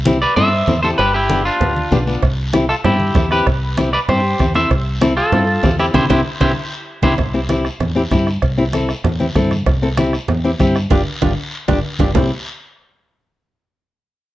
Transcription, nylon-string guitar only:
0.06 C4 E4 G4
0.37 C4 E4 A4
0.68 C4 E4 A4
0.83 C4 E4 G4
1.30 B3 D4 G4
1.61 B3 D4 G4
1.91 B3 D4 G4
2.07 B3 D4 F4
2.53 C4 E4 G4
2.84 C4 E4 G4
3.15 C4 E4 A4
3.31 C4 E4 G4
3.78 C4 E4 G4
4.09 C4 E4 G4
4.39 C4 E4 G4
4.55 C4 E4 A4
5.01 C4 E4 A4
5.32 C4 E4 A4
5.63 C4 E4 G4
5.79 C4 E4 G4
5.94 C4 E4 G4
6.10 C4 E4 G4
6.40 C4 E4 G4
7.03 C4 E4 G4
7.34 C4 E4 G4
7.49 C4 E4 G4
7.95 C4 E4 G4
8.11 C4 E4 G4
8.58 C4 E4 G4
8.74 C4 E4 A4
9.20 C4 E4 G4
9.35 C4 E4 A4
9.82 C4 E4 A4
9.98 C4 E4 G4
10.44 C4 E4 G4
10.60 C4 E4 G4
10.91 D4 F4 G4
11.22 D4 F4 G4
11.68 D4 F4 G4
12.00 D4 F4 G4
12.16 C4 E4 G4

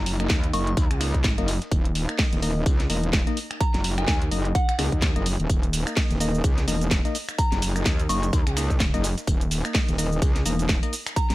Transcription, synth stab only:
0.20 A#3 D#4 D#5
0.53 A#3 D#4 D#5
1.01 A#3 D#4 D#5
1.38 A#3 D#4 D#5
2.09 A#3 D#4 D#5
2.42 A#3 D#4 D#5
2.90 A#3 D#4 D#5
3.27 A#3 D#4 D#5
3.98 A#3 D#4 D#5
4.31 A#3 D#4 D#5
4.79 A#3 D#4 D#5
5.16 A#3 D#4 D#5
5.87 A#3 D#4 D#5
6.20 A#3 D#4 D#5
6.68 A#3 D#4 D#5
7.05 A#3 D#4 D#5
7.76 A#3 D#4 D#5
8.09 A#3 D#4 D#5
8.57 A#3 D#4 D#5
8.94 A#3 D#4 D#5
9.65 A#3 D#4 D#5
9.98 A#3 D#4 D#5
10.46 A#3 D#4 D#5
10.83 A#3 D#4 D#5

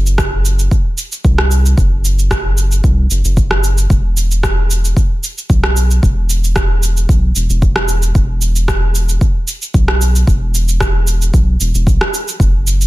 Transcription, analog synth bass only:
Already playing: F#1
1.25 C2
1.77 F#1
2.84 C2
3.11 F#1
3.25 F#1
3.90 E1
5.50 B1
6.03 E1
7.09 B1
7.36 E1
7.50 E1
8.15 E1
9.74 B1
10.27 E1
11.34 B1
11.60 E1
11.75 E1
11.87 B1
12.40 F#1

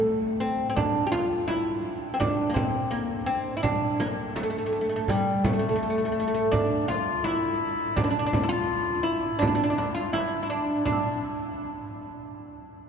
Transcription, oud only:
Already playing: A3
0.40 C4
0.70 C4
0.76 D4
1.07 G4
1.12 F4
1.48 E4
2.14 C4
2.20 D4
2.50 A#3
2.54 C4
2.91 A#3
3.26 C4
3.57 E4
3.63 D4
4.00 A#3
4.36 A3
4.43 A3
4.50 A3
4.58 A3
4.66 A3
4.73 A3
4.81 A3
4.89 A3
4.96 A3
5.09 G3
5.46 A3
5.53 A3
5.59 A3
5.69 A3
5.76 A3
5.83 A3
5.90 A3
5.98 A3
6.05 A3
6.12 A3
6.20 A3
6.28 A3
6.34 A3
6.52 D4
6.88 F4
7.24 E4
7.96 D4
8.04 D4
8.10 D4
8.19 D4
8.26 D4
8.34 D4
8.43 E4
8.49 F4
9.03 E4
9.39 D4
9.47 D4
9.55 D4
9.64 D4
9.70 D4
9.78 D4
9.94 F4
10.13 E4
10.43 E4
10.50 D4
10.85 D4

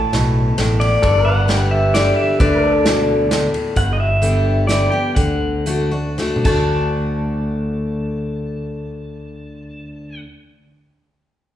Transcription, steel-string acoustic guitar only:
Already playing: A2
0.13 B2
0.58 A2
1.03 G2
1.48 D3 G3 B3 G4
1.95 D3 G3 B3 G4
2.41 D3
2.86 B2
3.31 A2
3.76 G2
4.22 D3 G3 B3 G4
4.68 D3 G3 B3 G4
4.92 B3 G4
5.17 D3
5.66 D3 A3 D4 F#4
5.91 D4 F#4
6.18 D3 A3 D4 F#4
6.45 D3 A3 D4 F#4

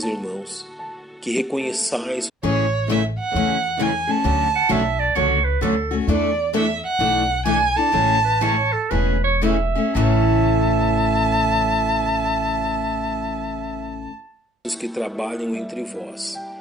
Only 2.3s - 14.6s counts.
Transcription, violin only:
2.45 C#5
2.91 E5
3.19 F#5
3.82 G#5
4.11 A5
6.10 D5
6.56 E5
6.84 F#5
7.46 G#5
7.77 A5
9.96 A5

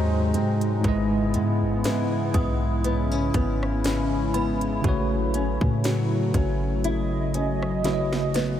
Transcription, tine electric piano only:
Already playing: G#2 G#3 F#4 C5 D#5
0.81 G#2 G#3 E4
0.87 B4 D#5
4.82 C#3 A3 F#4
4.87 B4 C#5
7.83 C#3 A3 F#4 B4 C#5
7.93 D#5

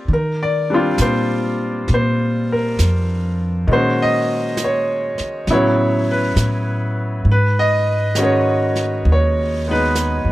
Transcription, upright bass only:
0.08 D#3
0.99 A#2
1.89 A#2
2.79 F2
3.68 A#2
5.20 muted upright bass stroke
5.48 A2
6.36 A2
7.25 G#2
9.05 D#2
10.25 F#2

